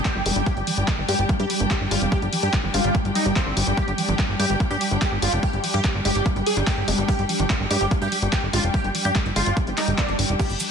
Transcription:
Already playing: G3 D4 G4 G5
0.05 G#3 G4, kick, clap, closed hi-hat
0.15 G1 G3
0.26 F1 G#3, open hi-hat
0.36 G1, closed hi-hat
0.46 G3 G4, kick, closed hi-hat
0.57 G1 G3, closed hi-hat
0.67 F3, open hi-hat
0.77 G1, closed hi-hat
0.88 G3, kick, clap, closed hi-hat
0.98 G1 G3
1.09 G2 G#3 G4, open hi-hat
1.19 G1
1.29 G3, kick, closed hi-hat
1.40 G2 G3 G4, closed hi-hat
1.50 G3, open hi-hat
1.60 G1, closed hi-hat
1.71 G#3 G4, kick, clap, closed hi-hat
1.81 G1 G3
1.91 G1 G#3 F4, open hi-hat
2.02 F1, closed hi-hat
2.12 G3 G4, kick, closed hi-hat
2.22 G1 G3, closed hi-hat
2.33 F3, open hi-hat
2.43 G2 G4, closed hi-hat
2.53 G3, kick, clap, closed hi-hat
2.64 G1 G3
2.74 G1 G#3 F4, open hi-hat
2.84 G1, closed hi-hat
2.95 G3, kick, closed hi-hat
3.05 G1 G3, closed hi-hat
3.15 G3 D#4, open hi-hat
3.26 G1 G3, closed hi-hat
3.36 G3 C4, kick, clap, closed hi-hat
3.46 G1 G4
3.57 G1 G3, open hi-hat
3.67 G1 G3
3.77 G3 G4, kick, closed hi-hat
3.88 G1 G3, closed hi-hat
3.98 F3, open hi-hat
4.08 G1 F3, closed hi-hat
4.19 G3, kick, clap, closed hi-hat
4.29 G1 G3
4.40 G2 G#3 G4, open hi-hat
4.50 G1, closed hi-hat
4.60 G3, kick, closed hi-hat
4.71 G2 G3 G4, closed hi-hat
4.81 G3, open hi-hat
4.91 G1, closed hi-hat
5.02 G#3 G4, kick, clap, closed hi-hat
5.12 G1 G3
5.22 G1 G#3 F4, open hi-hat
5.33 F1, closed hi-hat
5.43 G3 G4, kick, closed hi-hat
5.53 G1 G3, closed hi-hat
5.64 F3, open hi-hat
5.74 G2 F3 G4, closed hi-hat
5.84 G3, kick, clap, closed hi-hat
5.95 G1 G3
6.05 G1 G#3 G4, open hi-hat
6.15 G1, closed hi-hat
6.26 G3, kick, closed hi-hat
6.36 G1 G3, closed hi-hat
6.46 G3 G#4, open hi-hat
6.57 G1, closed hi-hat
6.67 G#3 G4, kick, clap, closed hi-hat
6.78 G1 G3
6.88 F1 G#3, open hi-hat
6.98 G1, closed hi-hat
7.08 G3 G4, kick, closed hi-hat
7.19 G1 G3, closed hi-hat
7.29 F3, open hi-hat
7.40 G1 F3, closed hi-hat
7.50 G3, kick, clap, closed hi-hat
7.60 G1 G3
7.71 G2 G#3 G4, open hi-hat
7.81 G1, closed hi-hat
7.91 G3, kick, closed hi-hat
8.02 G2 G3 G4, closed hi-hat
8.12 G3, open hi-hat
8.22 G1, closed hi-hat
8.33 G#3 G4, kick, clap, closed hi-hat
8.43 G1 G3
8.53 G1 G#3 F4, open hi-hat
8.64 F1, closed hi-hat
8.74 G3 G4, kick, closed hi-hat
8.84 G1 G3, closed hi-hat
8.95 F3, open hi-hat
9.05 G2 F3 G4, closed hi-hat
9.15 G3, kick, clap, closed hi-hat
9.26 G1 G3, closed hi-hat
9.36 G1 G#3 F4, open hi-hat
9.46 G1, closed hi-hat
9.57 G3, kick, closed hi-hat
9.67 G1 G3, closed hi-hat
9.77 G#3 D#4, clap, open hi-hat
9.88 G1, closed hi-hat
9.98 B3 D4, kick, clap, closed hi-hat
10.08 G1 G3, closed hi-hat
10.19 G1 G3, open hi-hat
10.29 F1 G3
10.40 G3 G4, kick, closed hi-hat, crash, maracas
10.50 G1 G3, closed hi-hat, maracas
10.60 F3, open hi-hat, maracas

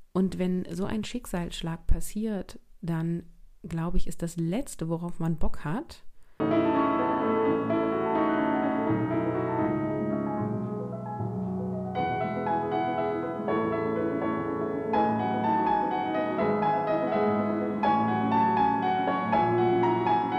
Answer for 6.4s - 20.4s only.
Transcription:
Already playing: A1 E2 C#4 D#4 A4
6.42 C#5
6.51 E4 E5
6.65 A5
6.74 C#4 C#6
6.89 E6
6.99 B3 A5
7.12 E5
7.21 A3 C#5
7.36 A4
7.45 A1 C#4
7.60 A2
7.70 E4 A4
7.83 C#5
7.92 F#4 F#5
8.06 A5
8.15 D#4 C#6
8.29 F#6
8.38 C#4 A5
8.53 F#5
8.62 C#4 C#5
8.78 A4
8.87 B1 D#4
9.00 F#2
9.11 E4 A4
9.25 B4
9.35 F#4 F#5
9.48 A5
9.58 C#2 D#4
9.74 G#2
9.86 G#4
10.00 G#2
10.10 C#4 E5
10.26 G#5
10.37 B1 G#3
10.53 B2
10.66 G#4
10.79 B4
10.92 E5
11.06 G#5
11.19 B1
11.33 F#2
11.45 F#4
11.59 B4
11.72 D#5
11.85 F#5
11.95 E2 B4 F#5
12.10 B2
12.21 G#3 E5
12.36 B3
12.46 E4 G#5
12.62 G#4
12.72 E4 F#5
12.87 B3
12.98 G#4 E5
13.12 E4
13.23 B3 B4
13.38 G#3
13.48 A1 E4 A4 C#5
13.62 E2
13.72 A3 E5
13.86 C#4
13.96 E4 B4
14.11 C#4
14.22 A3 E4 A4 C#5
14.36 E2
14.49 C#4
14.61 E4
14.73 C#4
14.84 A3
14.93 A1 B4 D#5 G#5
15.08 A2
15.19 F#3 F#5
15.33 B3
15.44 D#4 A5
15.57 F#4
15.66 D#4 G#5
15.82 B3
15.91 F#4 F#5
16.06 D#4
16.14 B3 D#5
16.29 F#3
16.38 G#1 G#4 B4 E5
16.52 G#2
16.62 G#3 G#5
16.73 B3 E5
16.87 E4 D#5
17.02 B3
17.07 F#5
17.12 G#3 G#4 B4 E5
17.25 G#2
17.39 B3
17.50 E4
17.61 B3
17.74 G#3
17.83 A1 C#5 G#5
17.97 A2
18.08 F#3 F#5
18.22 C#4
18.31 F#3 A5
18.46 F#4
18.57 C#4 G#5
18.72 F#3
18.82 F#4 F#5
18.98 C#4
19.07 F#3 C#5
19.22 A2
19.32 A#1 C#5 E5 G#5
19.48 A#2
19.58 F#3 F#5
19.72 C#4
19.83 E4 A#5
19.97 F#4
20.06 E4 G#5
20.22 C#4
20.32 F#4 F#5

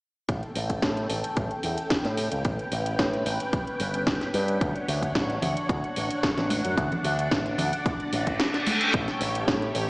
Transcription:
0.29 A1 C#4 A4 G5, kick, closed hi-hat
0.43 closed hi-hat
0.55 A1, open hi-hat
0.70 kick, closed hi-hat
0.82 A2, kick, snare, closed hi-hat
0.97 closed hi-hat
1.09 A1, open hi-hat
1.24 closed hi-hat
1.37 A1, kick, closed hi-hat
1.51 closed hi-hat
1.63 E2, open hi-hat
1.78 closed hi-hat
1.90 kick, snare, closed hi-hat
2.05 A2, snare, closed hi-hat
2.17 open hi-hat
2.32 C#2, closed hi-hat
2.45 A1 B4, kick, closed hi-hat
2.59 closed hi-hat
2.72 A1, open hi-hat
2.86 closed hi-hat
2.99 A2, kick, snare, closed hi-hat
3.13 closed hi-hat
3.25 A1, open hi-hat
3.40 closed hi-hat
3.53 kick, closed hi-hat
3.67 closed hi-hat
3.80 G1, open hi-hat
3.94 closed hi-hat
4.07 kick, snare, closed hi-hat
4.21 snare, closed hi-hat
4.34 G2, open hi-hat
4.48 closed hi-hat
4.61 D2 D4 C#5 F#5, kick, closed hi-hat
4.76 closed hi-hat
4.88 D2, open hi-hat
5.02 kick, closed hi-hat
5.15 A1, kick, snare, closed hi-hat
5.30 closed hi-hat
5.42 D2, open hi-hat, low conga
5.57 closed hi-hat
5.69 D2, kick, closed hi-hat
5.84 closed hi-hat
5.96 A1, open hi-hat
6.11 closed hi-hat
6.23 kick, snare, closed hi-hat
6.37 A1, snare, closed hi-hat, low conga
6.50 open hi-hat, high conga
6.65 F#2, closed hi-hat
6.77 D2 D5, kick, closed hi-hat
6.92 closed hi-hat, low conga
7.04 D2, open hi-hat
7.19 closed hi-hat
7.31 A1, kick, snare, closed hi-hat
7.46 closed hi-hat
7.58 D2, open hi-hat, low conga
7.73 closed hi-hat
7.86 kick, closed hi-hat, reverse cymbal
8.00 closed hi-hat
8.13 A1, open hi-hat
8.27 kick, closed hi-hat
8.40 snare, closed hi-hat
8.54 snare, closed hi-hat
8.66 C#4 A4 G5, open hi-hat, high conga
8.81 closed hi-hat
8.93 A1 A3 G4 C#5, kick, closed hi-hat
9.08 snare, closed hi-hat
9.20 A1, open hi-hat
9.35 closed hi-hat
9.48 A2, kick, snare, closed hi-hat
9.62 closed hi-hat
9.75 A1, open hi-hat

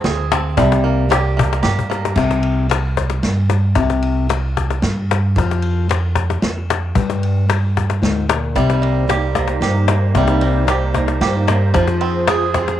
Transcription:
Already playing: F3 C4
0.04 D2 G#4, muted nylon-string guitar stroke, snare, ride
0.19 cajon slap
0.32 C4, cajon slap
0.57 C2 C3 G3, kick, cajon bass, ride
0.72 cajon slap
0.84 A#3
1.09 G4, muted nylon-string guitar stroke, cajon slap, ride
1.25 cajon slap
1.37 A#3, cajon bass
1.53 cajon slap
1.63 G2 G4, muted nylon-string guitar stroke, cajon bass, snare, ride
1.79 cajon bass
1.90 A#3, cajon slap
2.05 cajon slap
2.16 C2 C3, kick, cajon bass, cajon slap, crash
2.31 cajon slap
2.43 ride
2.69 muted nylon-string guitar stroke, cajon slap, ride
2.97 cajon bass, cajon slap
3.10 cajon slap
3.23 G2, muted nylon-string guitar stroke, snare, ride
3.37 cajon slap
3.50 cajon slap
3.75 C2 C3, cajon bass, kick, cajon slap, ride
3.90 cajon slap
4.02 ride
4.29 muted nylon-string guitar stroke, cajon slap, ride
4.57 cajon bass, cajon slap
4.70 cajon slap
4.82 G2, muted nylon-string guitar stroke, snare, ride
4.97 cajon slap
5.11 cajon slap
5.36 F2 F3, kick, cajon bass, cajon slap, ride
5.51 cajon slap
5.62 ride
5.89 muted nylon-string guitar stroke, cajon slap, ride
6.15 cajon bass, cajon slap
6.30 cajon slap
6.42 F2, muted nylon-string guitar stroke, snare, ride
6.58 cajon slap
6.70 cajon slap
6.95 G2, cajon bass, kick, ride
7.10 cajon slap
7.23 ride
7.37 cajon slap
7.49 muted nylon-string guitar stroke, cajon slap, ride
7.62 cajon slap
7.77 cajon bass, cajon slap
7.90 cajon slap
8.02 D2 G#2, snare, ride
8.17 cajon slap
8.29 A#2, cajon slap
8.44 cajon slap
8.55 C2 C3 G3 A#3 D#4 C5, kick, cajon bass, cajon slap, ride
8.70 cajon slap
8.82 A#3, ride
9.08 G4, muted nylon-string guitar stroke, cajon slap, ride
9.35 A#3, cajon bass, cajon slap
9.48 cajon slap
9.61 G2 G4, muted nylon-string guitar stroke, snare, ride
9.76 cajon slap
9.88 A#3, cajon slap
10.15 C2 C3 G3, cajon bass, kick, cajon slap, ride
10.28 cajon slap
10.41 A#3, ride
10.67 G4, muted nylon-string guitar stroke, cajon slap, ride
10.94 A#3, cajon bass, cajon slap
11.08 cajon slap
11.21 G2 G4, muted nylon-string guitar stroke, snare, ride
11.35 cajon slap
11.47 A#3, cajon slap
11.73 F2 F3 F4 G#4, cajon bass, kick, cajon slap, ride
11.88 cajon slap
12.01 C4, ride
12.28 G#4, muted nylon-string guitar stroke, cajon slap, ride
12.54 C4, cajon bass, cajon slap
12.68 cajon slap

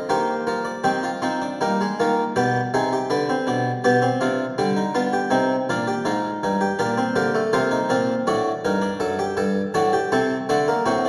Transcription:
0.09 D#3 A#3 G4 C5
0.47 F3 A#4
0.65 D5
0.84 D#3 C4 G4 D#5
1.03 F4
1.22 F3 C4 D#4
1.42 D4
1.61 G3 A#3 D#4
1.81 G#3
2.00 D#3 A#3 F4
2.36 B2 B3 G4 D5
2.74 C3 D#4 G#4
2.93 G4
3.10 D3 D4 B4
3.29 C4
3.47 B2 D4
3.84 B2 B3 G4 D5
4.02 C4
4.21 C3 D4 F4
4.58 D3 G3 D4
4.76 D#4
4.95 B3 F4
5.13 G4
5.30 C3 C4 D#4
5.69 A#2 D4 F4
5.87 G4
6.05 G#2 D#4 F4
6.43 G2 D#4
6.61 G4
6.79 A#2 D4 G4 A#4
6.98 C4
7.16 D3 A#3 G4
7.35 A3
7.53 C3 A#3 F4 C5
7.71 D#4
7.89 A#2 C4 F4
8.27 A2 D4 F#4 D5
8.65 G2 D#4 A#4
8.82 D4
9.00 F#2 A4
9.19 G4
9.37 G2 A4
9.74 A2 D4 F#4 A5
9.93 G4
10.12 C3 C4 A4
10.49 D3 A3 D4 F#5
10.68 A#3
10.86 A2 C4 F#4

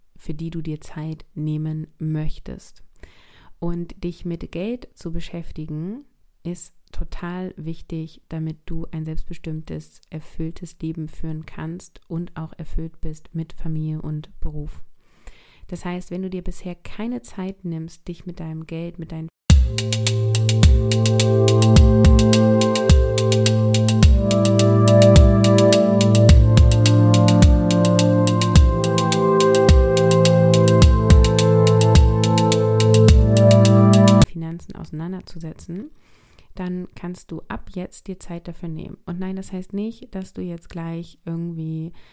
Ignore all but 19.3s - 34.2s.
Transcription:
19.50 A2 A3 G4 C5, kick, closed hi-hat
19.78 closed hi-hat
19.93 closed hi-hat
20.07 closed hi-hat
20.35 closed hi-hat
20.49 closed hi-hat
20.63 kick, closed hi-hat
20.91 closed hi-hat
21.06 closed hi-hat
21.20 closed hi-hat
21.48 closed hi-hat
21.62 closed hi-hat
21.76 kick, closed hi-hat
22.05 kick, closed hi-hat
22.19 closed hi-hat
22.33 closed hi-hat
22.61 closed hi-hat
22.75 closed hi-hat
22.90 kick, closed hi-hat
23.18 closed hi-hat
23.32 closed hi-hat
23.46 closed hi-hat
23.74 closed hi-hat
23.89 closed hi-hat
24.03 A2 G3 E4 D5, kick, closed hi-hat
24.31 closed hi-hat
24.45 closed hi-hat
24.59 closed hi-hat
24.88 closed hi-hat
25.02 closed hi-hat
25.16 kick, closed hi-hat
25.44 closed hi-hat
25.58 closed hi-hat
25.73 closed hi-hat
26.01 closed hi-hat
26.15 closed hi-hat
26.29 F3 D4 C5, kick, closed hi-hat
26.57 kick, closed hi-hat
26.72 closed hi-hat
26.86 closed hi-hat
27.14 closed hi-hat
27.28 closed hi-hat
27.42 kick, closed hi-hat
27.71 closed hi-hat
27.85 closed hi-hat
27.99 closed hi-hat
28.27 closed hi-hat
28.41 closed hi-hat
28.55 A2 E3 G4, kick, closed hi-hat
28.84 closed hi-hat
28.98 closed hi-hat
29.12 closed hi-hat
29.40 closed hi-hat
29.55 closed hi-hat
29.69 kick, closed hi-hat
29.97 closed hi-hat
30.11 closed hi-hat
30.25 closed hi-hat
30.54 closed hi-hat
30.68 closed hi-hat
30.82 A4, kick, closed hi-hat
31.10 kick, closed hi-hat
31.24 closed hi-hat
31.39 closed hi-hat
31.67 closed hi-hat
31.81 closed hi-hat
31.95 kick, closed hi-hat
32.24 closed hi-hat
32.38 closed hi-hat
32.52 closed hi-hat
32.80 closed hi-hat
32.94 closed hi-hat
33.08 G3 E4 D5, kick, closed hi-hat
33.37 closed hi-hat
33.51 closed hi-hat
33.65 closed hi-hat
33.93 closed hi-hat
34.08 closed hi-hat

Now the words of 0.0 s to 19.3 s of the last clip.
für die du dir Zeit nehmen möchtest. Und dich mit Geld zu beschäftigen, ist total wichtig, damit du ein selbstbestimmtes, erfülltes Leben führen kannst und auch erfüllt bist mit Familie und Beruf. Das heißt, wenn du dir bisher keine Zeit nimmst, dich mit deinem Geld, mit deinen